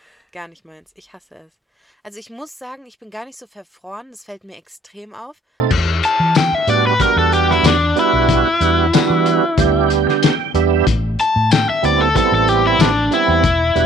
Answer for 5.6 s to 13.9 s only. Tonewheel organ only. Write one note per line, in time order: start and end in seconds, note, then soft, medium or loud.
5.60 5.71 A3 medium
5.60 5.71 C4 medium
5.60 5.71 D#4 medium
5.60 5.72 A4 loud
6.68 6.94 G3 medium
6.68 6.94 B3 medium
6.68 6.94 D4 medium
6.68 6.94 F#4 medium
6.99 7.77 G3 medium
6.99 7.77 B3 medium
6.99 7.77 D4 medium
6.99 7.77 F#4 medium
7.96 8.48 G3 medium
7.96 8.48 B3 medium
7.96 8.48 D4 medium
7.96 8.49 F#4 medium
8.61 8.87 G3 medium
8.61 8.87 B3 medium
8.61 8.87 D4 medium
8.61 8.87 F#4 medium
8.93 9.45 G3 medium
8.93 9.45 B3 medium
8.93 9.45 D4 medium
8.93 9.46 F#4 medium
9.58 10.35 G3 medium
9.58 10.35 B3 medium
9.58 10.35 D4 medium
9.58 10.35 G4 loud
10.22 10.52 G5 medium
10.54 10.86 G3 medium
10.54 10.87 B3 medium
10.54 10.87 D4 medium
10.54 10.87 G4 loud
10.54 10.85 E5 medium
11.82 12.08 G3 medium
11.82 12.09 B3 medium
11.82 12.09 C4 medium
11.82 12.09 E4 medium
12.15 12.92 G3 medium
12.15 12.92 B3 medium
12.15 12.92 C4 medium
12.15 12.93 E4 medium
13.11 13.43 G3 medium
13.11 13.43 B3 medium
13.11 13.44 C4 medium
13.11 13.44 E4 medium
13.75 13.85 G3 medium
13.75 13.85 B3 medium
13.75 13.85 D4 medium
13.75 13.85 F#4 medium